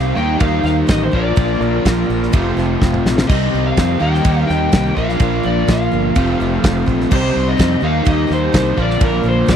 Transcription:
Already playing: C2 C3 D#3 G3 C4 D#4 G4 C5 F5
0.15 D#2 D#3 G3 A#3 C4 D#4 G4 C5 G5
0.40 D#2 D#3 A#3 C4 G4 F5, kick, ride bell
0.63 D#2 A#3 C4 G4 F5, snare
0.87 A1 D#3 A#3 C4 G4 D#5, kick, snare, ride bell
1.03 C5
1.11 A#1 A#2 F3 A#3 D4 F4 A#4 D5, kick
1.36 A#1 A#2 F3 A#3 D4 F4, kick, ride bell
1.60 A#1 A#3 D4 F4
1.85 A#1 F3 A#3 D4 F4, kick, snare, ride bell
2.09 A#1 A#3 D4 F4
2.23 snare
2.32 F1 F2 C3 F3 A3 C4 F4 A4 C5, kick, ride bell
2.57 F1 F3 A3 C4 F4, snare
2.81 F1 F3 A3 C4 F4, kick, snare
2.94 mid tom
3.05 A#1 F3 A3 C4 F4, snare
3.18 snare
3.27 C2 C3 G3 C4 D#4 G4 C5 D#5, kick, crash
3.31 D#3 C4 D#4 G4
3.54 C2 C4 D#4 G4
3.66 F5
3.77 F2 D#3 C4 D#4 G4, kick, snare, ride bell
3.99 D#2 D#3 G3 A#3 C4 D#4 G4 C5 G5
4.15 snare
4.25 D#2 D#3 A#3 C4 G4, kick, ride bell
4.48 D#2 A#3 C4 G4 G5, snare
4.72 C2 D#3 A#3 C4 G4, kick, snare, ride bell
4.96 A#1 A#2 F3 A#3 D4 F4 A#4 D5 F5, kick
5.09 snare
5.20 A#1 A#2 F3 A#3 D4 F4, kick, ride bell
5.44 A#1 A#3 D4 F4 D5
5.68 A#1 F3 A#3 D4 F4 F5, kick, snare, ride bell
5.92 G1 A#3 D4 F4
6.15 F1 F2 C3 F3 A3 C4 F4 A4 C5, kick, ride bell
6.40 F1 F3 A3 C4 F4
6.63 F1 F3 A3 C4 F4, kick, snare, ride bell
6.86 A#1 F3 A3 C4 F4, kick
7.01 snare
7.10 C2 C3 D#3 G3 C4 D#4 G4 C5, kick, crash
7.34 C2 C4 D#4 G4
7.49 D#5
7.57 F2 D#3 C4 D#4 G4, kick, snare, ride bell
7.80 D#2 D#3 G3 A#3 C4 D#4 G4 C5
7.85 F5
8.05 D#2 D#3 A#3 C4 G4, kick, ride bell
8.09 D#5
8.27 D#2 A#3 C4 G4, snare
8.33 C5
8.52 C2 D#3 A#3 C4 G4, kick, snare, ride bell
8.73 A#2 D3 D4 F4 A#4
8.77 A#1 F3 A#3 D4 F4, kick
8.83 D5
8.90 snare
9.00 A#1 A#2 F3 A#3 D4 F4 A#4, kick, ride bell
9.24 A#1 A#3 D4 F4
9.28 C5
9.46 A#1 F3 A#3 D4 F4, kick, snare, ride bell
9.51 D5

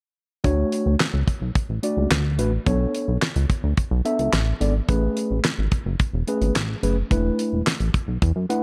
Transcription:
0.44 D2 A3 D4 F#4 C#5, kick, closed hi-hat
0.72 closed hi-hat
0.86 D2
1.00 snare, clap, closed hi-hat
1.14 C#2
1.28 kick, closed hi-hat
1.41 B1
1.55 kick, closed hi-hat
1.69 A1
1.83 A3 D4 F#4 D5, closed hi-hat
1.97 C#2
2.11 D2, snare, clap, closed hi-hat
2.38 A1 A3 D4 F#4 B4, closed hi-hat
2.66 B1 B3 D4 A4 C#5, kick, closed hi-hat
2.95 closed hi-hat
3.08 B1
3.22 snare, clap, closed hi-hat
3.36 C#2, closed hi-hat
3.50 kick, closed hi-hat
3.64 D2
3.77 kick, closed hi-hat
3.91 B1
4.05 B3 D4 A4 E5, closed hi-hat
4.19 C#2, closed hi-hat
4.33 A1, snare, clap, closed hi-hat
4.60 G#1 B3 D4 A4 D5, closed hi-hat
4.88 A1 A3 C#4 G#4 B4, kick, closed hi-hat
5.17 closed hi-hat
5.30 A1
5.44 snare, clap, closed hi-hat
5.58 G#1
5.72 kick, closed hi-hat
5.86 F#1
6.00 kick, closed hi-hat
6.13 E1
6.28 A3 C#4 G#4 B4, closed hi-hat
6.41 G#1, closed hi-hat
6.55 A1, snare, clap, closed hi-hat
6.83 F#1 A3 C#4 G#4 B4, closed hi-hat
7.11 E1 A3 D4 E4 B4, kick, closed hi-hat
7.39 closed hi-hat
7.52 E1
7.66 snare, clap, closed hi-hat
7.80 A1, closed hi-hat
7.94 kick, closed hi-hat
8.08 B1
8.22 E2, kick, closed hi-hat
8.36 F#2
8.49 A3 D4 E4 B4 F#5, closed hi-hat

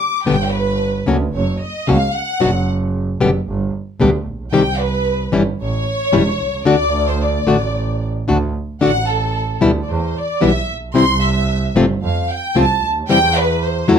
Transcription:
Already playing: D6
0.25 G1 B2 D3 G3 B3 G4 G5
0.52 B4
1.06 D2 C#3 F#3 A#3 C#4 F#4
1.34 F#1 C#5
1.62 D#5
1.87 C#2 C#3 F#3 A#3 C#4 F#4 F5
2.13 F#5
2.40 F#1 B2 F#3 B3 D4 F#4
3.20 F#1 B2 D3 G3 B3 G4
3.47 G1
4.00 D2 B2 D3 G3 B3 G4
4.27 A#1
4.53 C2 C3 D#3 G3 C4 G4 G5
4.80 B4
5.32 G1 E3 G3 C#4 E4
5.60 A1 C#5
6.12 E1 E3 G3 C#4 E4
6.40 C2
6.65 D2 D3 A3 D4 F#4 D5
7.08 C5
7.21 D5
7.46 A1 D3 A3 D4 F#4
8.28 D2 D3 A3 D4 F#4
8.81 A1 D3 A3 D4 F#4 F#5
9.08 A4
9.61 D2 B2 E3 G3 B3 E4
9.82 D5
9.89 E2 C5
10.17 D5
10.41 B1 B2 E3 G3 B3 E4 E5
10.69 A#1
10.94 C2 C3 E3 G3 C4 E4 C6
11.22 E5
11.76 G1 C3 F3 A3 C4 F4
12.02 F2 F5
12.30 G5
12.55 C2 C3 F3 A3 C4 F4 A5
12.82 D2
13.09 E2 C3 E3 G3 C4 E4 G5
13.37 B4
13.63 C5
13.88 E2 D3 F#3 A3 E4 F#4

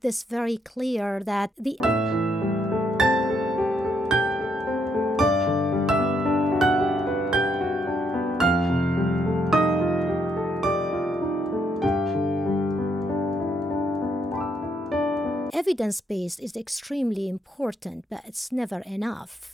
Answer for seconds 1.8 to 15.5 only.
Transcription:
1.83 A2 E5 E6
2.12 E3
2.41 G3
2.72 A3
3.00 C4 A5 A6
3.30 A4
3.58 G4
3.85 A4
4.11 G4 G5 G6
4.41 A4
4.67 C4
4.94 A3
5.19 G2 D5 D6
5.47 D3
5.72 G3
5.89 E5 E6
5.99 B3
6.26 D4
6.52 F#4
6.61 F#5 F#6
6.80 G4
7.07 B4
7.33 G4 G5 G6
7.61 F#4
7.87 D4
8.14 B3
8.40 F2 F5 F6
8.70 C3
8.97 G3
9.26 A3
9.53 D#4 D#5 D#6
9.81 F4
10.08 G4
10.37 A4
10.63 G4 D5 D6
10.93 F4
11.22 D#4
11.53 A3
11.82 G2 G4 G5
12.15 D3
12.46 G3
12.78 B3
13.09 D4
13.40 E4
13.70 D4
14.02 B3
14.31 D4 G5 B5
14.37 D6 E6
14.62 E4
14.92 D4 D5
15.25 B3

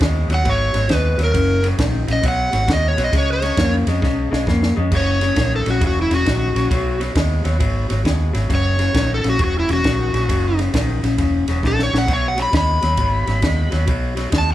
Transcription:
0.01 D#2 B2 G#3, kick, snare, ride
0.28 D#2 B2 F#3, snare, ride
0.34 F#5
0.45 G#1 B2 F#3, kick, ride
0.49 C#5
0.74 G#1 B2 F#3, snare, ride
0.89 D#2 B2 G#3, kick, snare, ride
0.94 B4
1.18 D#2 B2 F#3, snare, ride
1.24 A#4
1.34 F#1 F#2 C#3, kick, ride
1.63 F#2 C#3, snare, ride
1.79 A#1 F#2 D#3, kick, snare, ride
2.07 A#1 F#2 C#3, snare, ride
2.13 D#5
2.23 B1 B2 F#3, kick, snare, ride
2.28 F#5
2.52 G#1 B2 F#3, snare, ride
2.68 D#2 B2 G#3, kick, snare, ride
2.73 D#5
2.88 C#5
2.97 B1 B2 F#3, snare, ride
3.04 D#5
3.13 C#2 C#3 G#3, kick, snare, ride
3.18 C#5
3.33 C#5
3.42 C#3 G#3, snare, ride
3.57 F2 C#3 A#3, kick, snare, ride
3.87 F2 C#3 G#3, snare, ride
4.02 B1 C#3 G#3, kick, snare
4.31 B1 C#3 G#3, snare
4.47 F2 C#3 A#3, kick, snare
4.63 snare
4.76 F2 C#3 G#3
4.92 F#1 F#2 C#3, kick, crash
4.97 C#5
5.21 F#2 C#3, snare, ride
5.36 A#1 F#2 D#3, kick, snare, ride
5.56 A4
5.65 A#1 F#2 C#3, snare, ride
5.70 F#4
5.81 E1 F#2 C#3, kick, ride
5.87 F#4
6.02 E4
6.10 E1 F#2 C#3 F#4, snare, ride
6.26 A#1 F#2 D#3, kick, snare, ride
6.55 A#1 F#2 C#3, snare, ride
6.71 B1 B2 F#3, kick, snare, ride
7.00 B2 F#3, snare, ride
7.15 D#2 B2 G#3, kick, snare, ride
7.44 D#2 B2 F#3, snare, ride
7.59 G#1 B2 F#3, kick, ride
7.89 G#1 B2 F#3, snare, ride
8.05 D#2 B2 G#3, kick, snare, ride
8.33 G#1 B2 F#3, snare, ride
8.49 F#1 F#2 C#3, kick, snare, ride
8.55 C#5
8.79 F#2 C#3, snare, ride
8.94 A#1 F#2 D#3, kick, snare, ride
9.14 A4
9.24 A#1 F#2 C#3, snare, ride
9.29 F#4
9.39 E1 F#2 C#3, kick, ride
9.44 F#4
9.60 E4
9.68 E1 F#2 C#3, snare, ride
9.73 F#4
9.83 A#1 F#2 D#3, kick, snare, ride
10.13 A#1 F#2 C#3, snare, ride
10.29 F#1 F#2 C#3, kick, snare, ride
10.59 F#2 C#3, snare, ride
10.73 A#1 F#2 D#3, kick, snare, ride
11.03 A#1 F#2 C#3, snare, ride
11.18 E1 F#2 C#3, kick, snare, ride
11.48 E1 F#2 C#3, snare, ride
11.63 A#1 F#2 D#3, kick, snare
11.67 A4
11.79 C#5, snare
11.93 A#1 F#2 C#3, snare
11.98 F#5
12.08 B1 B2 F#3, kick, snare, ride
12.13 C#5
12.28 F#5
12.37 B2 F#3, snare, ride
12.42 B5
12.53 D#2 B2 G#3, kick, snare, ride
12.57 B5
12.82 D#2 B2 F#3, snare, ride
12.97 G#1 B2 F#3, kick, ride
13.27 G#1 B2 F#3, snare, ride
13.42 D#2 B2 G#3, kick, snare, ride
13.71 D#2 B2 F#3, snare, ride
13.87 B1 B2 F#3, kick, ride
14.16 B2 F#3, snare, ride
14.32 D#2 B2 G#3, kick, snare, ride
14.38 A5

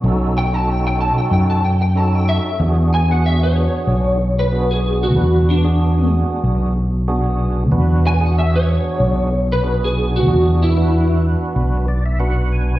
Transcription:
0.04 B1 C#4 D#4 F#4 A4
0.38 G5
0.53 C#4 D#4 F#4 A4 A5
0.69 G5
0.87 G5
1.01 A5
1.18 G5
1.31 F#2 G5
1.50 A5
1.65 G5
1.82 G5
1.95 C#4 D#4 F#4 A4 A5
2.15 G5
2.29 E5
2.60 E2 B3 D4 F#4 G#4
2.94 G#5
3.08 B3 D4 F#4 G#4 F#5
3.26 E5
3.43 C#5
3.87 B1
4.39 B4
4.52 B3 D4 F#4 G#4
4.71 G#4
5.03 F#4
5.16 E2 B3 D4 F#4 B4
5.50 D4
5.64 B3 D4 F#4 G#4
6.44 B1
7.08 B3 D4 F#4 G#4
7.71 E2 B3 D4 F#4 B4
8.07 G#5
8.20 B3 D4 F#4 G#4 F#5
8.38 E5
8.56 C#5
9.00 B1
9.52 B4
9.63 B3 D4 F#4 G#4
9.84 G#4
10.16 F#4
10.28 E2 B3 D4 F#4 G#4
10.63 E4
10.77 B3 D4 F#4 B4
11.56 B1
11.88 D5
12.06 E5
12.19 B3 D4 F#4 B4 F#5
12.52 G#5

